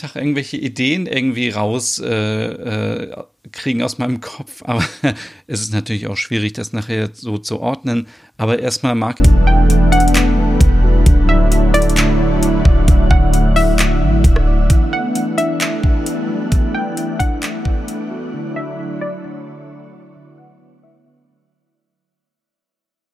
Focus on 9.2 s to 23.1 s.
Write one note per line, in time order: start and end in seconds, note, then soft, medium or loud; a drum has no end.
9.20 11.03 E3 medium
9.20 10.38 F#3 medium
9.20 11.03 G3 medium
9.20 11.02 A3 medium
9.20 11.03 B3 medium
9.20 9.47 D4 medium
9.20 11.03 D4 medium
9.20 11.02 A4 medium
9.20 11.02 F#6 loud
9.24 10.57 E1 loud
9.24 9.46 E3 medium
9.24 11.04 B4 medium
9.24 kick loud
9.24 closed hi-hat medium
9.47 9.69 E3 medium
9.47 9.90 G5 medium
9.70 10.14 E3 medium
9.70 closed hi-hat medium
9.92 11.06 D4 loud
9.92 10.14 F#5 medium
9.92 closed hi-hat medium
10.00 closed hi-hat medium
10.08 closed hi-hat medium
10.15 10.36 E3 medium
10.15 clap loud
10.15 closed hi-hat medium
10.38 11.06 E3 medium
10.61 11.04 E1 loud
10.61 kick loud
10.61 closed hi-hat medium
10.83 11.06 F#4 medium
11.06 12.61 D1 loud
11.06 11.28 D3 medium
11.06 14.66 D3 medium
11.06 14.66 F#3 medium
11.06 14.66 A3 medium
11.06 14.66 D4 medium
11.06 14.66 E4 medium
11.06 12.86 C#5 medium
11.06 14.66 F#5 medium
11.06 kick loud
11.06 closed hi-hat medium
11.29 11.51 D3 medium
11.29 11.72 E5 medium
11.52 11.96 D3 medium
11.52 closed hi-hat medium
11.74 13.11 E4 medium
11.74 11.96 D5 medium
11.74 closed hi-hat medium
11.82 closed hi-hat medium
11.89 closed hi-hat medium
11.97 12.19 D3 medium
11.97 clap loud
11.97 closed hi-hat medium
12.20 12.87 D3 medium
12.43 closed hi-hat medium
12.65 12.87 D1 loud
12.65 14.02 D5 medium
12.65 kick medium
12.88 13.10 D1 loud
12.88 13.10 D3 medium
12.88 14.68 D5 medium
12.88 kick loud
12.88 closed hi-hat medium
13.11 14.03 D1 loud
13.11 13.32 D3 medium
13.11 13.53 F#5 medium
13.11 kick medium
13.33 13.78 D3 medium
13.33 closed hi-hat medium
13.56 14.70 E4 loud
13.56 13.78 E5 medium
13.56 open hi-hat medium
13.79 14.01 D3 medium
13.79 clap loud
13.79 closed hi-hat medium
14.02 14.23 A1 loud
14.02 14.70 D3 medium
14.24 14.68 D1 loud
14.24 kick loud
14.24 closed hi-hat medium
14.36 cross-stick medium
14.47 14.70 D5 medium
14.70 18.30 E3 medium
14.70 14.91 E3 medium
14.70 18.30 G3 medium
14.70 21.93 A3 medium
14.70 18.30 B3 medium
14.70 18.30 D4 medium
14.70 18.30 E4 medium
14.70 21.93 E4 medium
14.70 18.30 A4 medium
14.70 21.93 D5 medium
14.70 21.93 F#6 medium
14.70 kick loud
14.70 closed hi-hat medium
14.93 15.14 E3 medium
14.93 15.35 F#5 medium
15.15 15.60 E3 medium
15.15 closed hi-hat medium
15.38 16.74 D4 loud
15.38 15.59 E5 medium
15.38 closed hi-hat medium
15.61 15.82 E3 medium
15.61 clap loud
15.61 closed hi-hat medium
15.83 16.50 E3 medium
15.83 kick medium
16.06 closed hi-hat medium
16.29 17.65 F#3 medium
16.52 16.73 E3 medium
16.52 kick loud
16.52 closed hi-hat medium
16.74 16.96 E3 medium
16.74 17.17 G5 medium
16.97 17.41 E3 medium
16.97 closed hi-hat medium
17.19 18.33 D4 loud
17.19 17.41 F#5 medium
17.19 kick medium
17.19 closed hi-hat medium
17.42 17.64 E3 medium
17.42 clap loud
17.42 closed hi-hat medium
17.65 18.33 E3 medium
17.65 kick medium
17.88 closed hi-hat medium
18.11 18.33 F#4 medium
18.33 18.55 D3 medium
18.33 21.94 D3 medium
18.33 21.94 F#3 medium
18.33 20.14 D4 medium
18.33 21.94 E4 medium
18.33 21.94 C#5 medium
18.56 18.78 D3 medium
18.56 18.99 E5 medium
18.79 19.23 D3 medium
19.01 20.38 E4 medium
19.01 19.23 D5 medium
19.24 19.46 D3 medium
19.48 20.14 D3 medium
19.93 21.29 D5 medium
20.15 20.37 D3 medium
20.15 21.95 B3 medium
20.38 20.60 D3 medium
20.38 20.81 F#5 medium
20.61 21.05 D3 medium
20.83 21.97 E4 medium
20.83 21.05 E5 medium
21.07 21.28 D3 medium
21.30 21.97 D3 medium
21.75 21.97 D5 medium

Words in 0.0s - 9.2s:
Tag irgendwelche Ideen irgendwie rauskriegen äh, äh, aus meinem Kopf, aber es ist natürlich auch schwierig, das nachher so zu ordnen. Aber erstmal mag